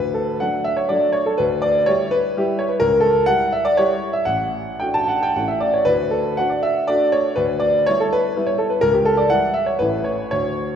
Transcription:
0.00 0.39 D2 medium
0.00 0.14 B4 loud
0.14 0.40 A4 medium
0.40 0.86 F#3 soft
0.40 0.86 A3 soft
0.40 0.86 D4 soft
0.40 0.66 F#5 medium
0.64 0.77 E5 loud
0.77 0.89 C#5 medium
0.89 1.34 F#3 medium
0.89 1.35 A3 medium
0.89 1.35 D4 medium
0.89 1.14 D5 medium
1.13 1.26 C#5 medium
1.26 1.38 A4 medium
1.38 1.87 D2 medium
1.38 1.63 B4 loud
1.62 1.87 D5 loud
1.86 2.32 G3 medium
1.86 2.33 E4 medium
1.86 2.33 G4 medium
1.86 2.12 C#5 loud
2.11 2.58 B4 loud
2.37 2.77 G3 medium
2.37 2.77 E4 medium
2.37 2.78 G4 medium
2.59 2.70 C#5 medium
2.69 2.80 B4 medium
2.80 3.25 C#2 medium
2.80 3.02 A#4 loud
3.00 3.26 A4 loud
3.26 3.73 G3 medium
3.26 3.73 E4 soft
3.26 3.73 G4 medium
3.26 3.52 F#5 loud
3.52 3.65 E5 medium
3.65 3.77 D5 loud
3.77 4.23 G3 medium
3.77 4.23 E4 medium
3.77 4.23 G4 medium
3.77 4.14 C#5 loud
4.13 4.26 E5 medium
4.25 4.79 A1 medium
4.25 4.80 F#5 loud
4.80 5.32 A3 soft
4.80 5.32 D4 soft
4.80 5.32 F#4 soft
4.80 4.94 G5 medium
4.94 5.08 A5 loud
5.08 5.22 F#5 medium
5.23 5.36 G5 medium
5.36 5.86 A1 medium
5.36 5.83 A3 soft
5.36 5.84 C#4 soft
5.36 5.84 E4 soft
5.36 5.49 F#5 medium
5.48 5.61 E5 medium
5.60 5.74 D5 medium
5.74 5.86 C#5 medium
5.85 6.35 D2 medium
5.85 6.11 B4 loud
6.10 6.37 A4 medium
6.37 6.86 A3 medium
6.37 6.86 D4 medium
6.37 6.86 F#4 medium
6.37 6.51 F#5 loud
6.50 6.63 D5 medium
6.63 6.89 E5 loud
6.88 7.33 A3 medium
6.88 7.33 D4 medium
6.88 7.33 F#4 medium
6.88 7.13 D5 loud
7.12 7.37 C#5 loud
7.36 7.86 D2 medium
7.36 7.61 B4 loud
7.60 7.87 D5 loud
7.86 8.32 G3 medium
7.86 8.33 B3 medium
7.86 8.33 E4 medium
7.86 8.00 C#5 loud
8.00 8.13 A4 medium
8.13 8.48 B4 loud
8.36 8.77 G3 medium
8.36 8.78 B3 medium
8.36 8.78 E4 medium
8.47 8.58 C#5 medium
8.58 8.70 A4 medium
8.70 8.81 B4 medium
8.81 9.28 C#2 medium
8.81 8.93 A#4 loud
8.93 9.05 G4 medium
9.05 9.17 A4 loud
9.17 9.30 D5 medium
9.30 9.76 E3 medium
9.30 9.76 G3 medium
9.30 9.76 E4 medium
9.30 9.55 F#5 loud
9.54 9.66 E5 medium
9.66 9.79 C#5 medium
9.79 10.30 A1 medium
9.79 10.27 E3 medium
9.79 10.27 A3 medium
9.79 10.28 E4 soft
9.79 10.05 B4 loud
10.04 10.30 C#5 medium
10.31 10.75 D2 medium
10.31 10.75 C#5 loud

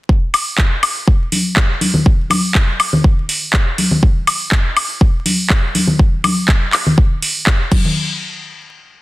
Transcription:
0.09 kick loud
0.34 open hi-hat loud
0.34 high woodblock medium
0.58 kick loud
0.58 clap loud
0.83 open hi-hat medium
0.83 high woodblock medium
1.08 kick loud
1.32 open hi-hat loud
1.32 high conga medium
1.56 kick loud
1.56 clap loud
1.81 open hi-hat medium
1.81 high conga medium
1.94 low conga medium
2.06 kick loud
2.30 open hi-hat loud
2.30 high conga medium
2.30 high woodblock medium
2.55 kick loud
2.55 clap loud
2.80 open hi-hat medium
2.80 high woodblock medium
2.93 low conga medium
3.04 kick loud
3.29 open hi-hat loud
3.53 kick loud
3.53 clap loud
3.78 open hi-hat medium
3.78 high conga medium
3.91 low conga medium
4.03 kick loud
4.27 open hi-hat loud
4.27 high woodblock medium
4.52 kick loud
4.52 clap loud
4.77 open hi-hat medium
4.77 high woodblock medium
5.01 kick loud
5.26 open hi-hat loud
5.26 high conga medium
5.50 kick loud
5.50 clap loud
5.75 open hi-hat loud
5.75 high conga medium
5.87 low conga medium
5.99 kick loud
6.24 open hi-hat loud
6.24 high conga medium
6.24 high woodblock medium
6.48 kick loud
6.48 clap loud
6.73 clap medium
6.73 open hi-hat medium
6.73 high woodblock medium
6.87 low conga medium
6.98 kick loud
7.22 open hi-hat loud
7.47 kick loud
7.47 clap loud
7.71 kick loud
7.71 crash medium
7.71 high conga medium
7.84 low conga medium

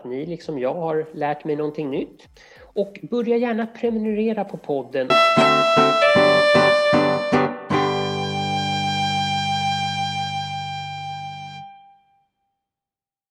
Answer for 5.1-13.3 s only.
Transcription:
5.10 5.35 E5 loud
5.37 5.60 D3 medium
5.37 5.60 A3 medium
5.37 5.60 C4 medium
5.37 5.60 F#4 medium
5.37 5.60 A4 medium
5.37 6.03 E5 loud
5.76 5.88 D3 medium
5.76 5.89 A3 medium
5.76 5.89 C4 medium
5.76 5.89 F#4 medium
5.76 5.89 A4 medium
6.02 7.31 D5 loud
6.15 6.38 G2 soft
6.15 6.38 D3 medium
6.15 6.38 F#3 medium
6.15 6.38 B3 medium
6.15 6.38 D4 medium
6.15 6.38 G4 medium
6.54 6.66 G2 medium
6.54 6.66 D3 medium
6.54 6.66 F#3 medium
6.54 6.66 B3 medium
6.54 6.66 D4 medium
6.54 6.67 G4 medium
6.93 7.15 G2 medium
6.93 7.15 D3 medium
6.93 7.16 F#3 medium
6.93 7.16 B3 medium
6.93 7.16 D4 medium
6.93 7.16 G4 medium
7.32 7.44 G2 medium
7.32 7.44 D3 medium
7.32 7.44 F#3 medium
7.32 7.44 B3 medium
7.32 7.44 D4 medium
7.32 7.45 G4 medium
7.70 11.59 G2 medium
7.70 11.60 D3 medium
7.70 11.61 B3 medium
7.70 11.62 D4 medium
7.70 11.63 G4 medium
7.70 11.55 G5 medium

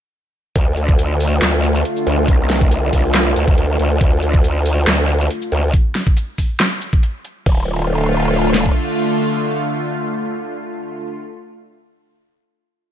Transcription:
0.56 0.76 D2 loud
0.56 5.70 D3 medium
0.56 5.70 A3 medium
0.56 5.70 F4 medium
0.56 kick loud
0.56 closed hi-hat medium
0.77 1.40 D2 medium
0.77 closed hi-hat medium
0.89 kick loud
0.99 closed hi-hat medium
0.99 shaker medium
1.20 open hi-hat medium
1.20 shaker medium
1.42 1.83 D2 medium
1.42 snare loud
1.42 clap medium
1.42 closed hi-hat medium
1.64 closed hi-hat medium
1.75 shaker medium
1.85 closed hi-hat medium
1.97 shaker medium
2.07 2.27 D2 loud
2.07 closed hi-hat medium
2.28 2.91 C2 loud
2.28 kick loud
2.28 closed hi-hat medium
2.50 snare medium
2.50 closed hi-hat medium
2.61 kick loud
2.71 closed hi-hat medium
2.71 shaker medium
2.93 3.35 C2 loud
2.93 kick medium
2.93 open hi-hat medium
2.93 shaker medium
3.15 snare loud
3.15 clap medium
3.15 closed hi-hat medium
3.36 3.56 D2 loud
3.36 closed hi-hat medium
3.36 shaker medium
3.48 kick loud
3.58 3.78 D2 loud
3.58 closed hi-hat medium
3.79 3.99 D2 loud
3.79 closed hi-hat medium
4.01 4.21 D2 loud
4.01 kick loud
4.01 closed hi-hat medium
4.22 4.86 D2 loud
4.22 closed hi-hat medium
4.34 kick loud
4.44 closed hi-hat medium
4.44 shaker medium
4.66 open hi-hat medium
4.66 shaker medium
4.87 5.29 D2 loud
4.87 snare loud
4.87 clap medium
4.87 closed hi-hat medium
5.09 closed hi-hat medium
5.20 shaker medium
5.30 closed hi-hat medium
5.42 shaker medium
5.52 5.72 D2 loud
5.52 closed hi-hat soft
5.74 kick loud
5.74 closed hi-hat medium
5.95 snare medium
5.95 closed hi-hat soft
6.07 kick loud
6.17 closed hi-hat medium
6.17 shaker medium
6.38 kick medium
6.38 open hi-hat medium
6.38 shaker medium
6.60 snare loud
6.60 clap medium
6.60 closed hi-hat medium
6.82 closed hi-hat medium
6.82 shaker medium
6.93 kick loud
7.03 closed hi-hat medium
7.25 closed hi-hat soft
7.46 8.72 D1 loud
7.46 11.17 D3 medium
7.46 11.17 A3 medium
7.46 11.17 F4 medium
7.46 kick loud
7.46 crash medium
8.54 snare medium
8.66 kick medium

